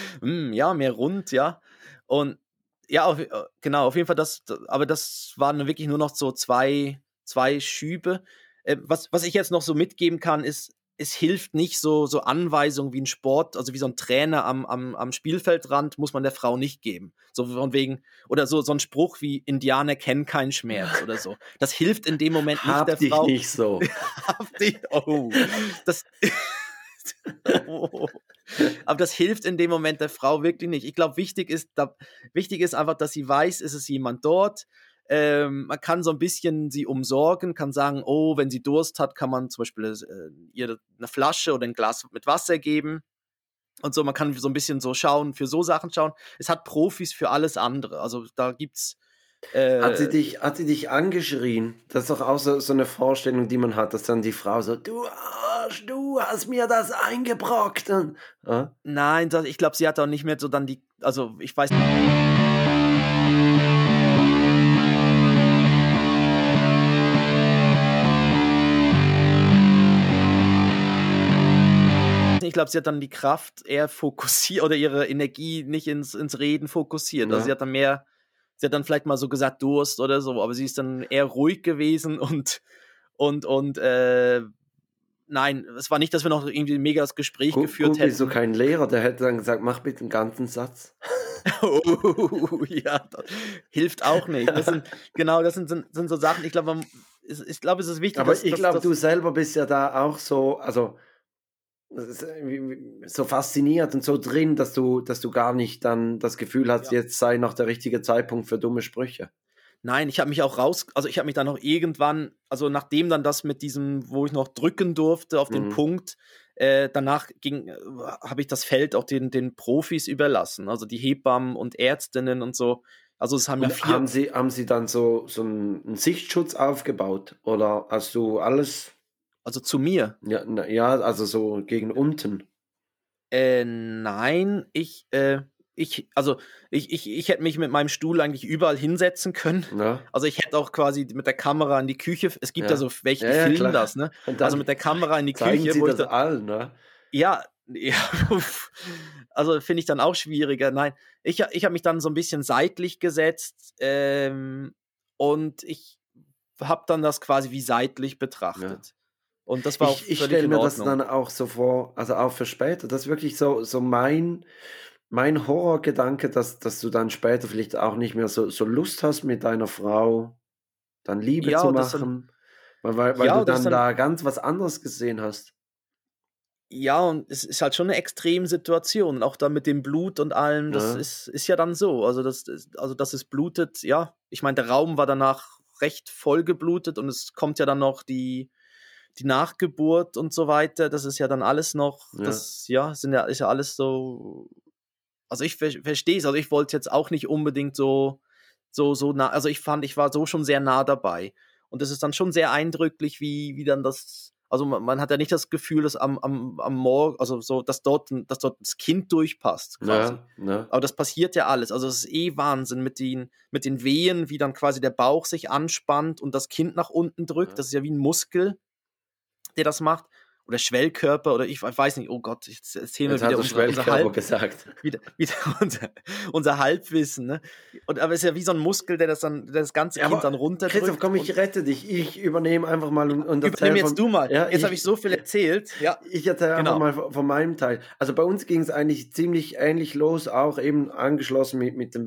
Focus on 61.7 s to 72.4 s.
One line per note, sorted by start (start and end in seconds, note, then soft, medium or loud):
61.77 62.35 D3 medium
61.77 62.07 A3 medium
61.77 62.06 D4 medium
62.07 62.36 A3 medium
62.07 62.37 D4 medium
62.36 62.95 D3 medium
62.36 62.67 A3 medium
62.36 62.65 D4 medium
62.66 62.96 A3 medium
62.66 62.97 D4 medium
62.96 63.54 D3 medium
62.96 63.27 A3 medium
62.96 63.25 D4 medium
63.26 63.56 A3 medium
63.26 63.57 D4 medium
63.56 64.14 D3 medium
63.56 63.87 A3 medium
63.56 63.85 D4 medium
63.86 64.15 A3 medium
63.86 64.14 D4 medium
64.16 64.75 D3 medium
64.16 64.76 A3 loud
64.16 64.77 D4 loud
64.75 65.34 D3 medium
64.75 65.35 A3 medium
64.75 65.36 D4 medium
65.35 65.93 D3 medium
65.35 65.66 A3 medium
65.35 65.64 D4 medium
65.65 65.94 A3 medium
65.65 65.95 D4 medium
65.94 66.52 D3 medium
65.94 66.54 A3 medium
65.94 66.55 D4 medium
66.53 67.12 D3 medium
66.53 67.14 A3 medium
66.53 67.15 D4 medium
67.13 67.72 D3 medium
67.13 67.73 A3 medium
67.13 67.74 D4 medium
67.73 68.31 D3 medium
67.73 68.05 A3 loud
67.73 68.03 D4 loud
68.03 68.32 A3 medium
68.03 68.33 D4 medium
68.32 68.89 D3 medium
68.32 68.93 A3 medium
68.32 71.84 D4 medium
68.92 69.51 G2 medium
68.92 69.51 D3 loud
68.92 69.53 G3 loud
69.52 70.10 G2 medium
69.52 70.10 D3 medium
69.52 70.11 G3 medium
70.10 70.69 G2 medium
70.10 70.40 D3 medium
70.10 70.39 G3 loud
70.39 70.69 D3 medium
70.39 70.71 G3 medium
70.69 71.28 G2 medium
70.69 71.28 D3 medium
70.69 71.29 G3 medium
71.29 71.86 G2 medium
71.29 71.87 D3 loud
71.29 71.88 G3 loud
71.87 72.41 G2 medium
71.87 72.41 D3 medium
71.87 72.41 G3 medium